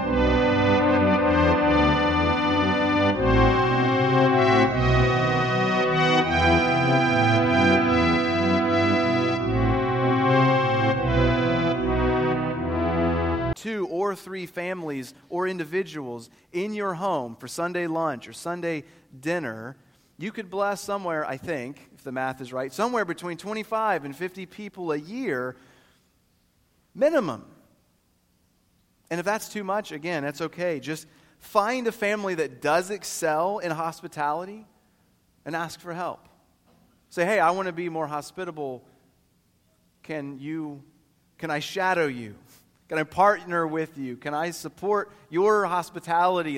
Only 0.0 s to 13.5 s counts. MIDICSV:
0, 0, Header, 1, 2, 480
1, 0, Start_track
1, 0, Key_signature, 1, "minor"
1, 0, Tempo, 780234
1, 14, Time_signature, 4, 2, 24, 8
1, 6733, Tempo, 809717
1, 8266, End_track
2, 0, Start_track
2, 0, Title_t, "Pipe organ"
2, 0, Program_c, 0, 19
2, 12, Note_on_c, 0, 62, 53
2, 13, Note_on_c, 0, 47, 77
2, 15, Note_on_c, 0, 59, 49
2, 16, Note_on_c, 0, 35, 69
2, 16, Note_on_c, 0, 71, 103
2, 217, Note_off_c, 0, 47, 0
2, 219, Note_off_c, 0, 35, 0
2, 247, Note_on_c, 0, 43, 71
2, 455, Note_off_c, 0, 43, 0
2, 482, Note_off_c, 0, 71, 0
2, 489, Note_on_c, 0, 72, 119
2, 492, Note_on_c, 0, 42, 76
2, 594, Note_off_c, 0, 72, 0
2, 609, Note_on_c, 0, 74, 86
2, 698, Note_off_c, 0, 42, 0
2, 714, Note_off_c, 0, 74, 0
2, 729, Note_on_c, 0, 40, 69
2, 730, Note_on_c, 0, 72, 95
2, 936, Note_off_c, 0, 40, 0
2, 936, Note_off_c, 0, 72, 0
2, 972, Note_on_c, 0, 74, 107
2, 975, Note_on_c, 0, 38, 73
2, 1179, Note_off_c, 0, 38, 0
2, 1214, Note_on_c, 0, 40, 69
2, 1419, Note_off_c, 0, 40, 0
2, 1461, Note_on_c, 0, 42, 78
2, 1663, Note_off_c, 0, 42, 0
2, 1700, Note_on_c, 0, 43, 68
2, 1901, Note_off_c, 0, 43, 0
2, 1907, Note_off_c, 0, 74, 0
2, 1909, Note_off_c, 0, 62, 0
2, 1910, Note_off_c, 0, 59, 0
2, 1934, Note_on_c, 0, 72, 113
2, 1935, Note_on_c, 0, 66, 52
2, 1936, Note_on_c, 0, 33, 78
2, 1938, Note_on_c, 0, 45, 77
2, 1938, Note_on_c, 0, 60, 49
2, 2136, Note_off_c, 0, 33, 0
2, 2137, Note_off_c, 0, 45, 0
2, 2179, Note_on_c, 0, 47, 69
2, 2376, Note_off_c, 0, 47, 0
2, 2412, Note_on_c, 0, 48, 78
2, 2611, Note_off_c, 0, 48, 0
2, 2623, Note_off_c, 0, 72, 0
2, 2649, Note_on_c, 0, 76, 106
2, 2650, Note_on_c, 0, 45, 71
2, 2849, Note_off_c, 0, 76, 0
2, 2850, Note_off_c, 0, 45, 0
2, 2858, Note_off_c, 0, 66, 0
2, 2860, Note_off_c, 0, 60, 0
2, 2886, Note_on_c, 0, 66, 55
2, 2887, Note_on_c, 0, 35, 80
2, 2887, Note_on_c, 0, 59, 55
2, 2889, Note_on_c, 0, 75, 98
2, 2892, Note_on_c, 0, 47, 81
2, 3089, Note_off_c, 0, 35, 0
2, 3092, Note_off_c, 0, 47, 0
2, 3126, Note_on_c, 0, 51, 64
2, 3330, Note_off_c, 0, 51, 0
2, 3360, Note_on_c, 0, 54, 77
2, 3568, Note_off_c, 0, 54, 0
2, 3589, Note_off_c, 0, 75, 0
2, 3607, Note_on_c, 0, 78, 111
2, 3609, Note_on_c, 0, 51, 70
2, 3811, Note_off_c, 0, 78, 0
2, 3812, Note_off_c, 0, 51, 0
2, 3825, Note_off_c, 0, 59, 0
2, 3825, Note_off_c, 0, 66, 0
2, 3833, Note_on_c, 0, 52, 81
2, 3836, Note_on_c, 0, 40, 73
2, 3836, Note_on_c, 0, 79, 118
2, 3837, Note_on_c, 0, 59, 53
2, 3838, Note_on_c, 0, 64, 51
2, 4041, Note_off_c, 0, 52, 0
2, 4043, Note_off_c, 0, 40, 0
2, 4089, Note_on_c, 0, 48, 62
2, 4290, Note_off_c, 0, 48, 0
2, 4322, Note_on_c, 0, 45, 81
2, 4528, Note_off_c, 0, 45, 0
2, 4538, Note_off_c, 0, 79, 0
2, 4563, Note_on_c, 0, 42, 66
2, 4563, Note_on_c, 0, 79, 104
2, 4769, Note_off_c, 0, 42, 0
2, 4769, Note_off_c, 0, 79, 0
2, 4810, Note_on_c, 0, 40, 64
2, 4813, Note_on_c, 0, 76, 100
2, 5014, Note_off_c, 0, 40, 0
2, 5057, Note_on_c, 0, 42, 57
2, 5259, Note_off_c, 0, 42, 0
2, 5279, Note_off_c, 0, 76, 0
2, 5292, Note_on_c, 0, 43, 63
2, 5293, Note_on_c, 0, 76, 89
2, 5497, Note_off_c, 0, 43, 0
2, 5534, Note_on_c, 0, 47, 55
2, 5738, Note_off_c, 0, 47, 0
2, 5744, Note_off_c, 0, 59, 0
2, 5745, Note_off_c, 0, 64, 0
2, 5761, Note_off_c, 0, 76, 0
2, 5774, Note_on_c, 0, 45, 63
2, 5774, Note_on_c, 0, 66, 47
2, 5775, Note_on_c, 0, 33, 68
2, 5777, Note_on_c, 0, 60, 43
2, 5977, Note_off_c, 0, 45, 0
2, 5978, Note_off_c, 0, 33, 0
2, 6015, Note_on_c, 0, 47, 56
2, 6217, Note_off_c, 0, 47, 0
2, 6253, Note_on_c, 0, 48, 65
2, 6255, Note_on_c, 0, 72, 101
2, 6455, Note_off_c, 0, 48, 0
2, 6494, Note_on_c, 0, 45, 52
2, 6697, Note_off_c, 0, 45, 0
2, 6706, Note_off_c, 0, 66, 0
2, 6708, Note_off_c, 0, 60, 0
2, 6718, Note_off_c, 0, 72, 0
2, 6742, Note_on_c, 0, 47, 54
2, 6742, Note_on_c, 0, 64, 44
2, 6742, Note_on_c, 0, 71, 90
2, 6743, Note_on_c, 0, 35, 58
2, 6743, Note_on_c, 0, 59, 40
2, 6936, Note_off_c, 0, 35, 0
2, 6936, Note_off_c, 0, 47, 0
2, 6973, Note_on_c, 0, 52, 49
2, 7170, Note_off_c, 0, 52, 0
2, 7189, Note_off_c, 0, 59, 0
2, 7192, Note_off_c, 0, 64, 0
2, 7192, Note_off_c, 0, 71, 0
2, 7201, Note_on_c, 0, 59, 39
2, 7203, Note_on_c, 0, 47, 52
2, 7203, Note_on_c, 0, 66, 69
2, 7204, Note_on_c, 0, 35, 48
2, 7205, Note_on_c, 0, 63, 40
2, 7405, Note_off_c, 0, 35, 0
2, 7405, Note_off_c, 0, 47, 0
2, 7442, Note_on_c, 0, 51, 50
2, 7546, Note_off_c, 0, 63, 0
2, 7550, Note_off_c, 0, 66, 0
2, 7558, Note_on_c, 0, 63, 64
2, 7646, Note_off_c, 0, 51, 0
2, 7662, Note_off_c, 0, 63, 0
2, 7663, Note_off_c, 0, 59, 0
2, 7675, Note_on_c, 0, 59, 39
2, 7676, Note_on_c, 0, 52, 49
2, 7677, Note_on_c, 0, 64, 65
2, 7678, Note_on_c, 0, 40, 45
2, 8151, Note_off_c, 0, 52, 0
2, 8151, Note_off_c, 0, 59, 0
2, 8152, Note_off_c, 0, 40, 0
2, 8161, Note_on_c, 0, 35, 51
2, 8164, Note_on_c, 0, 47, 57
2, 8266, Note_off_c, 0, 35, 0
2, 8266, Note_off_c, 0, 47, 0
2, 8266, Note_off_c, 0, 64, 0
2, 8266, End_track
0, 0, End_of_file